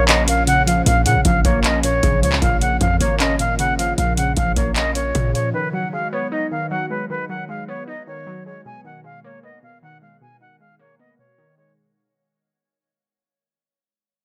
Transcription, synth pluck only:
0.00 0.27 A#2 medium
0.00 0.46 C#3 medium
0.00 0.66 F3 medium
0.00 0.86 A#3 loud
0.08 1.06 C#4 medium
0.28 0.85 A#2 medium
0.47 1.05 C#3 medium
0.67 1.24 F3 medium
0.86 1.83 A#2 medium
1.06 2.02 C#3 medium
1.26 2.21 F3 medium
1.45 2.42 A#3 loud
1.64 2.62 C#4 medium
1.84 2.42 A#2 medium
2.03 2.61 C#3 loud
2.23 2.80 F3 medium
2.43 3.39 A#2 medium
2.62 3.58 C#3 medium
2.81 3.78 F3 medium
3.01 3.98 A#3 loud
3.20 4.18 C#4 medium
3.40 3.97 A#2 medium
3.59 4.17 C#3 medium
3.79 4.36 F3 medium
3.98 4.94 A#2 medium
4.18 5.14 C#3 medium
4.37 5.33 F3 medium
4.57 5.54 A#3 loud
4.76 5.54 C#4 medium
4.95 5.54 A#2 medium
5.15 5.54 C#3 medium
5.34 5.54 F3 medium
5.54 6.50 D#3 medium
5.73 6.70 F#3 medium
5.93 6.89 G#3 medium
6.13 7.10 B3 loud
6.32 7.29 D#4 medium
6.51 7.09 D#3 medium
6.71 7.28 F#3 medium
6.90 7.48 G#3 medium
7.10 8.06 D#3 medium
7.29 8.25 F#3 medium
7.49 8.45 G#3 medium
7.68 8.66 B3 loud
7.88 8.66 D#4 medium
8.07 8.66 D#3 medium
8.27 8.66 F#3 medium
8.46 8.66 G#3 medium
8.66 9.62 B2 medium
8.84 9.81 D#3 medium
9.04 10.00 G#3 medium
9.24 10.22 A#3 loud
9.43 10.41 B3 medium
9.63 10.20 B2 medium
9.83 10.40 D#3 medium
10.02 10.59 G#3 medium
10.21 11.18 B2 medium
10.41 11.37 D#3 medium
10.60 11.57 G#3 medium
10.79 11.77 A#3 loud
10.99 11.77 B3 medium
11.19 11.77 B2 medium
11.38 11.77 D#3 loud
11.58 11.77 G#3 medium

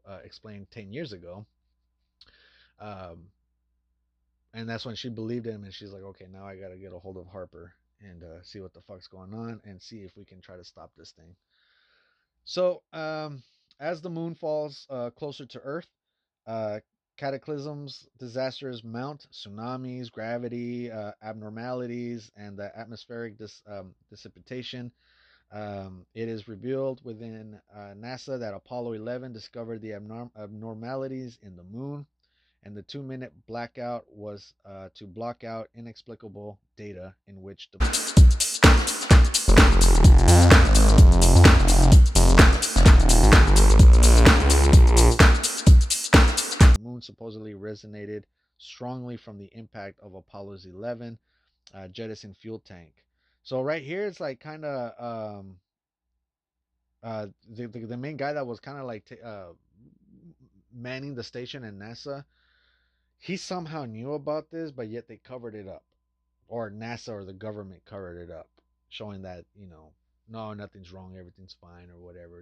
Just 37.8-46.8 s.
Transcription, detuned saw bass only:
39.48 39.93 F1 loud
39.95 40.03 D#1 medium
40.04 40.26 F1 loud
40.28 40.63 F2 loud
40.65 40.97 G#1 loud
40.98 41.33 F1 loud
41.35 41.57 F2 loud
41.59 41.90 F1 loud
42.15 42.37 F1 loud
42.39 42.50 F1 loud
42.76 42.84 F1 loud
42.86 43.21 D#1 loud
43.23 43.44 G#1 loud
43.46 43.68 G1 loud
43.70 43.78 G#1 loud
43.79 44.01 A#1 loud
44.03 44.38 A#1 loud
44.40 44.72 C#2 loud
44.73 45.08 A#1 loud

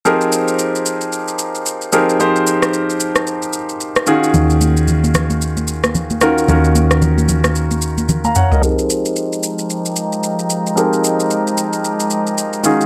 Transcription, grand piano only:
0.05 0.92 F3 medium
0.05 0.92 C4 medium
0.05 0.92 D#4 medium
0.05 0.92 G4 medium
0.05 0.92 G#4 medium
0.05 0.93 A#4 medium
1.92 2.15 F3 medium
1.92 2.15 C4 medium
1.92 2.15 D#4 medium
1.92 2.16 G4 medium
1.92 2.16 G#4 medium
1.92 2.16 A#4 medium
2.19 3.06 F3 medium
2.19 3.06 C4 medium
2.19 3.06 D#4 medium
2.19 3.07 G4 medium
2.19 3.07 G#4 medium
2.19 3.07 C5 medium
4.07 4.94 D#3 medium
4.07 4.94 C#4 medium
4.07 4.94 F4 medium
4.07 4.94 F#4 medium
4.07 4.94 G#4 medium
6.21 6.44 D#3 medium
6.21 6.44 C#4 medium
6.21 6.44 F4 medium
6.21 6.44 F#4 medium
6.21 6.44 A#4 medium
6.48 7.35 D#3 medium
6.48 7.35 C#4 medium
6.48 7.35 F4 medium
6.48 7.35 F#4 medium
6.48 7.35 A#4 medium
8.25 8.36 F5 medium
8.25 8.35 A#5 medium
8.36 8.51 C#5 medium
8.36 8.51 F#5 medium
8.51 8.63 A#4 medium
8.51 8.77 D#5 medium
8.61 10.72 F3 medium
8.61 10.73 C4 medium
8.61 10.73 D#4 medium
8.61 10.73 G4 medium
8.61 10.73 G#4 medium
8.61 10.74 A#4 medium
10.76 12.60 F3 medium
10.76 12.60 C4 medium
10.76 12.61 D#4 medium
10.76 12.61 G4 medium
10.76 12.61 G#4 medium
10.76 12.61 A#4 medium
12.63 12.85 D#3 medium
12.63 12.85 C#4 medium
12.63 12.85 F4 medium
12.63 12.85 F#4 medium
12.63 12.85 G#4 medium

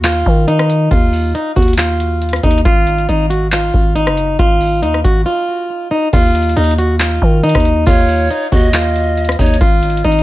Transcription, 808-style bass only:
0.00 0.23 D#2 loud
0.26 0.89 D#3 loud
0.91 1.33 D#2 loud
1.57 2.40 D#2 loud
2.43 2.64 D#2 loud
2.65 3.07 G#1 loud
3.09 3.71 G#1 loud
3.74 4.09 G#1 loud
4.07 4.38 F#1 loud
4.39 4.84 G#1 loud
4.83 5.03 D#2 loud
5.04 5.25 G#1 loud
6.13 6.55 D#2 loud
6.57 7.19 D#2 loud
7.22 7.54 D#3 loud
7.55 7.86 D#2 loud
7.87 8.29 D#2 loud
8.52 9.36 D#2 loud
9.39 9.60 D#2 loud
9.61 10.03 G#1 loud
10.04 10.23 G#1 loud

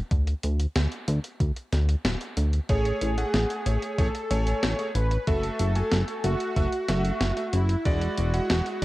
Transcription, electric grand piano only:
2.69 3.14 A3 medium
2.69 3.14 G#4 medium
2.69 3.14 C#5 loud
3.18 3.62 A3 medium
3.18 3.62 G#4 medium
3.18 3.62 F#5 medium
3.66 3.95 A3 medium
3.66 3.95 G#4 medium
3.66 3.95 C#5 medium
3.98 4.06 A3 loud
3.98 4.06 G#4 medium
3.98 4.06 C#5 loud
4.30 4.75 A3 medium
4.30 4.75 C#5 loud
4.30 4.75 G#5 medium
4.79 4.87 A3 medium
4.79 4.87 G#4 medium
4.79 4.87 C#5 medium
5.27 5.72 A3 medium
5.27 5.72 F#4 medium
5.27 5.72 E5 loud
5.76 6.20 A3 medium
5.76 6.20 F#4 medium
5.76 6.20 G#5 medium
6.24 6.53 A3 medium
6.24 6.53 F#4 medium
6.24 6.53 E5 medium
6.56 6.64 A3 loud
6.56 6.64 F#4 medium
6.56 6.64 E5 loud
6.89 7.33 A3 medium
6.89 7.33 F#4 medium
6.89 7.33 E5 loud
7.37 7.45 A3 medium
7.37 7.45 F#4 medium
7.37 7.45 E5 medium
7.86 8.30 G#3 loud
7.86 8.30 E4 medium
7.86 8.30 D5 loud
8.34 8.78 G#3 medium
8.34 8.78 E4 medium
8.34 8.78 F#5 medium

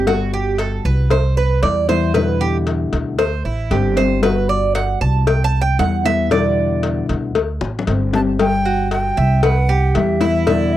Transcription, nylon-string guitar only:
0.06 1.11 G3 medium
0.06 1.10 B3 medium
0.06 1.11 F#4 medium
1.11 muted nylon-string guitar stroke medium
1.62 1.88 E3 medium
1.62 1.88 G3 medium
1.62 1.88 B3 medium
1.62 1.87 E4 medium
1.88 2.15 E3 medium
1.88 2.14 G3 medium
1.88 2.14 B3 medium
1.88 2.14 E4 medium
2.14 3.18 B2 medium
2.14 3.18 D3 medium
2.14 3.19 G3 medium
2.14 3.19 B3 medium
2.14 3.19 E4 medium
3.19 muted nylon-string guitar stroke medium
3.70 3.96 D3 medium
3.70 3.96 G3 medium
3.70 3.96 C4 medium
3.70 3.95 G4 medium
3.96 4.20 G3 medium
3.96 4.22 C4 medium
3.96 4.22 G4 medium
4.21 5.27 G3 medium
4.21 5.26 B3 medium
4.21 5.27 F#4 medium
5.26 muted nylon-string guitar stroke medium
5.78 6.04 E3 soft
5.78 6.04 G3 medium
5.78 6.04 B3 medium
5.78 6.03 E4 medium
6.04 6.30 E3 medium
6.04 6.31 G3 medium
6.04 6.30 B3 medium
6.04 6.30 E4 medium
6.29 7.33 B2 medium
6.29 7.34 D3 medium
6.29 7.34 G3 medium
6.29 7.35 B3 medium
6.29 7.35 E4 medium
7.35 muted nylon-string guitar stroke medium
7.87 8.12 D3 medium
7.87 8.13 G3 medium
7.87 8.13 C4 soft
7.87 8.12 G4 medium
8.13 8.38 G3 medium
8.13 8.39 C4 medium
8.13 8.38 G4 medium
8.39 9.43 G3 medium
8.39 9.43 B3 medium
9.43 muted nylon-string guitar stroke medium
9.95 10.20 E3 medium
9.95 10.20 G3 medium
9.95 10.20 B3 medium
9.95 10.19 E4 medium
10.20 10.47 E3 medium
10.20 10.47 G3 medium
10.20 10.46 B3 medium
10.20 10.46 E4 medium
10.46 10.76 B2 medium
10.46 10.76 D3 medium
10.46 10.76 G3 medium
10.46 10.76 B3 medium
10.46 10.76 E4 medium

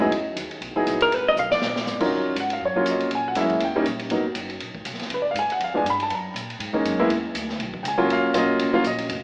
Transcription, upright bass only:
0.00 0.11 G#2 loud
0.11 0.36 E2 medium
0.36 0.60 D#2 loud
0.61 0.70 B1 medium
0.70 0.77 G#1 medium
0.78 0.86 E1 medium
0.86 1.11 A#1 loud
1.12 1.36 G#1 medium
1.36 1.60 B1 medium
1.60 1.85 A#1 medium
1.86 2.10 G#1 medium
2.11 2.35 D#2 medium
2.35 2.60 G#2 loud
2.60 2.85 F#2 medium
2.85 3.10 F2 loud
3.10 3.35 A#2 medium
3.35 3.60 F#2 loud
3.60 3.84 D#2 medium
3.85 4.09 A#1 medium
4.10 4.35 G#1 medium
4.36 4.60 F#1 medium
4.60 4.74 A#1 medium
4.75 muted upright bass stroke soft
4.86 4.96 B1 loud
4.95 5.02 G#1 medium
5.02 5.09 F#1 medium
5.10 5.34 C#2 medium
5.34 5.48 G#2 medium
5.49 muted upright bass stroke soft
5.60 5.84 F2 medium
5.84 6.09 G2 loud
6.10 6.33 F#2 medium
6.34 6.59 A#2 loud
6.59 6.83 G#2 medium
6.84 7.08 F#2 loud
7.08 7.33 E2 medium
7.34 7.59 D2 medium
7.59 7.83 B1 medium
7.84 8.08 C#2 loud
8.09 8.33 D#2 medium
8.33 8.58 B1 loud
8.59 8.72 C#2 medium
8.73 muted upright bass stroke soft
8.84 9.08 A#1 medium
9.09 9.24 F1 medium

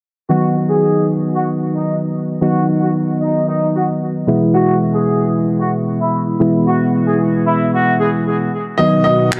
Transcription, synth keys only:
0.29 2.38 D#3 medium
0.29 2.38 F#3 medium
0.29 2.38 B3 medium
0.29 2.38 D#4 medium
2.41 4.24 D#3 medium
2.41 4.24 F#3 medium
2.41 4.24 B3 medium
2.41 4.24 D#4 medium
4.27 6.36 B2 medium
4.27 6.36 E3 medium
4.27 6.36 G#3 medium
4.27 6.36 B3 medium
4.27 6.36 E4 medium
6.40 8.48 B2 medium
6.40 8.48 E3 medium
6.40 8.48 G#3 medium
6.40 8.49 B3 medium
6.40 8.49 E4 medium
8.78 9.40 D#3 medium
8.78 9.40 F#3 medium
8.78 9.40 B3 medium
8.78 9.40 D#4 medium

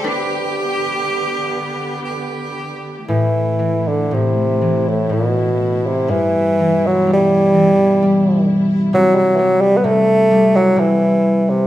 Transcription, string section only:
0.00 3.06 D3 medium
0.00 3.06 G4 medium
0.04 3.07 B3 medium
3.09 6.08 E3 medium
3.09 6.07 A3 soft
3.09 11.66 E4 medium
6.10 8.92 B2 medium
6.10 11.66 G3 medium
8.93 11.66 C3 medium

